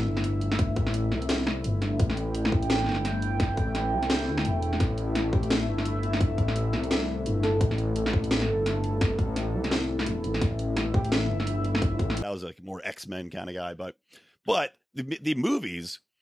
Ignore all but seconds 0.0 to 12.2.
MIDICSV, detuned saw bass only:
0, 0, Header, 1, 2, 480
1, 0, Start_track
1, 0, Key_signature, 0, "minor"
1, 0, Tempo, 350877
1, 808, Time_signature, 4, 2, 24, 8
1, 16724, End_track
2, 0, Start_track
2, 0, Title_t, "Detuned saw bass"
2, 0, Program_c, 0, 39
2, 89, Note_on_c, 0, 31, 88
2, 1047, Note_on_c, 0, 33, 108
2, 1068, Note_off_c, 0, 31, 0
2, 1525, Note_on_c, 0, 36, 98
2, 1546, Note_off_c, 0, 33, 0
2, 2247, Note_on_c, 0, 31, 107
2, 2267, Note_off_c, 0, 36, 0
2, 2715, Note_off_c, 0, 31, 0
2, 2730, Note_on_c, 0, 33, 101
2, 3916, Note_off_c, 0, 33, 0
2, 3930, Note_on_c, 0, 31, 85
2, 4890, Note_on_c, 0, 33, 107
2, 4910, Note_off_c, 0, 31, 0
2, 5372, Note_on_c, 0, 36, 100
2, 5393, Note_off_c, 0, 33, 0
2, 5853, Note_on_c, 0, 38, 84
2, 5873, Note_off_c, 0, 36, 0
2, 6092, Note_on_c, 0, 28, 81
2, 6113, Note_off_c, 0, 38, 0
2, 6558, Note_off_c, 0, 28, 0
2, 6568, Note_on_c, 0, 33, 101
2, 7756, Note_off_c, 0, 33, 0
2, 7773, Note_on_c, 0, 31, 84
2, 8729, Note_on_c, 0, 33, 105
2, 8749, Note_off_c, 0, 31, 0
2, 9216, Note_on_c, 0, 36, 94
2, 9236, Note_off_c, 0, 33, 0
2, 9930, Note_on_c, 0, 31, 102
2, 9951, Note_off_c, 0, 36, 0
2, 10397, Note_off_c, 0, 31, 0
2, 10408, Note_on_c, 0, 33, 104
2, 11596, Note_off_c, 0, 33, 0
2, 11605, Note_on_c, 0, 31, 87
2, 12567, Note_on_c, 0, 33, 108
2, 12588, Note_off_c, 0, 31, 0
2, 13048, Note_on_c, 0, 36, 96
2, 13069, Note_off_c, 0, 33, 0
2, 13771, Note_on_c, 0, 28, 86
2, 13792, Note_off_c, 0, 36, 0
2, 14008, Note_on_c, 0, 33, 100
2, 14029, Note_off_c, 0, 28, 0
2, 14233, Note_off_c, 0, 33, 0
2, 14247, Note_on_c, 0, 33, 103
2, 15435, Note_off_c, 0, 33, 0
2, 15449, Note_on_c, 0, 31, 85
2, 16408, Note_on_c, 0, 33, 109
2, 16428, Note_off_c, 0, 31, 0
2, 16724, Note_off_c, 0, 33, 0
2, 16724, End_track
0, 0, End_of_file